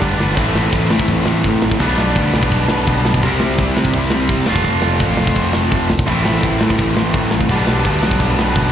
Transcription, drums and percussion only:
0.02 kick, snare
0.20 snare
0.37 kick, crash
0.55 snare
0.72 kick, crash
0.90 snare
0.99 kick
1.08 kick, crash
1.26 snare
1.44 kick, crash
1.62 snare
1.71 kick
1.79 kick, crash
1.98 snare
2.16 kick, crash
2.34 snare
2.43 kick
2.51 kick, crash
2.68 snare
2.87 kick, crash
3.05 snare
3.14 kick
3.23 kick, crash
3.40 snare
3.58 kick, crash
3.77 snare
3.85 kick
3.92 kick, crash
4.10 snare
4.29 kick, crash
4.46 snare
4.56 kick
4.63 kick, crash
4.82 snare
4.99 kick, crash
5.17 snare
5.27 kick
5.35 kick, crash
5.53 snare
5.71 kick, crash
5.90 snare
5.99 kick
6.07 kick, crash
6.25 snare
6.43 kick, crash
6.61 snare
6.70 kick
6.78 kick, crash
6.97 snare
7.14 kick, crash
7.31 snare
7.41 kick
7.49 kick, crash
7.67 snare
7.85 kick, crash
8.03 snare
8.11 kick
8.20 kick, crash
8.39 snare
8.55 kick, crash

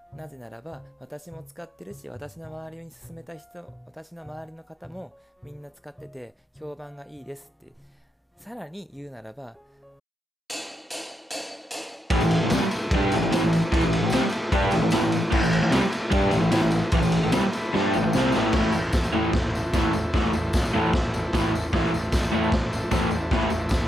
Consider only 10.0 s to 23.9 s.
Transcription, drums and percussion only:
10.50 closed hi-hat
10.90 closed hi-hat
11.30 closed hi-hat
11.71 closed hi-hat
12.10 kick, ride, tambourine
12.21 tambourine
12.31 ride
12.50 snare, ride, tambourine
12.71 ride, tambourine
12.91 kick, ride
13.02 tambourine
13.12 ride, tambourine
13.23 tambourine
13.32 snare, ride, tambourine
13.53 ride, tambourine
13.62 tambourine
13.72 kick, ride, tambourine
13.81 tambourine
13.93 ride
14.10 snare, ride, tambourine
14.29 ride, tambourine
14.52 kick, ride
14.61 tambourine
14.71 ride, tambourine
14.91 snare, ride, tambourine
15.12 ride, tambourine
15.22 tambourine
15.32 kick, crash
15.43 tambourine
15.53 ride
15.72 snare, ride, tambourine
15.92 ride, tambourine
16.11 kick, ride
16.22 tambourine
16.31 ride, tambourine
16.43 tambourine
16.51 snare, ride, tambourine
16.71 ride, tambourine
16.82 tambourine
16.92 kick, ride, tambourine
17.03 tambourine
17.12 ride, tambourine
17.23 tambourine
17.32 snare, ride, tambourine
17.53 ride, tambourine
17.74 snare, tambourine
17.94 tambourine
18.13 snare, tambourine
18.23 tambourine
18.32 snare, tambourine
18.52 kick, snare, floor tom, crash, tambourine
18.72 floor tom, tambourine
18.84 tambourine
18.93 kick, snare, floor tom, tambourine
19.04 tambourine
19.14 floor tom
19.24 tambourine
19.33 kick, snare, floor tom
19.53 floor tom, tambourine
19.73 kick, snare, floor tom, tambourine
19.93 floor tom, tambourine
20.13 kick, snare, floor tom, tambourine
20.25 tambourine
20.33 floor tom, tambourine
20.53 kick, snare, floor tom, tambourine
20.65 tambourine
20.75 floor tom
20.85 tambourine
20.93 kick, snare, floor tom
21.13 floor tom, tambourine
21.33 kick, snare, floor tom, tambourine
21.54 floor tom, tambourine
21.73 kick, snare, floor tom, tambourine
21.86 tambourine
21.93 floor tom, tambourine
22.04 tambourine
22.12 kick, snare, floor tom, tambourine
22.23 tambourine
22.32 floor tom
22.44 tambourine
22.52 kick, snare, floor tom
22.72 floor tom, tambourine
22.91 kick, snare, floor tom, tambourine
23.11 floor tom, tambourine
23.31 kick, snare, floor tom, tambourine
23.42 tambourine
23.50 floor tom, tambourine
23.61 tambourine
23.69 kick, snare, floor tom, tambourine

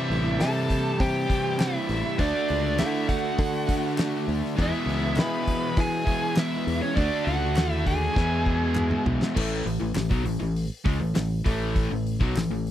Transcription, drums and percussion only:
0.11 open hi-hat
0.41 snare, clap, open hi-hat
0.70 kick, open hi-hat
1.00 kick, open hi-hat
1.30 kick, open hi-hat
1.60 snare, clap, open hi-hat
1.89 open hi-hat
2.19 kick, open hi-hat
2.48 open hi-hat
2.78 snare, clap, open hi-hat
3.09 kick, open hi-hat
3.38 kick, open hi-hat
3.69 kick, open hi-hat
3.98 snare, clap, open hi-hat
4.29 open hi-hat
4.45 snare
4.58 kick, open hi-hat
4.89 open hi-hat
5.16 snare, clap, open hi-hat
5.47 kick, open hi-hat
5.77 kick, open hi-hat
6.07 kick, open hi-hat
6.36 snare, clap, open hi-hat
6.68 open hi-hat
6.97 kick, open hi-hat
7.27 open hi-hat
7.56 snare, clap, open hi-hat
7.86 kick, open hi-hat
8.16 kick, snare
8.46 kick
8.75 clap, mid tom
8.91 mid tom
9.06 floor tom
9.22 snare
9.36 kick, crash
9.67 open hi-hat
9.95 snare, clap, open hi-hat
10.11 kick
10.26 open hi-hat
10.56 open hi-hat
10.85 kick, open hi-hat
11.16 snare, clap, open hi-hat
11.46 kick, open hi-hat
11.76 kick, open hi-hat
12.07 open hi-hat
12.21 kick
12.36 snare, clap, open hi-hat
12.67 open hi-hat

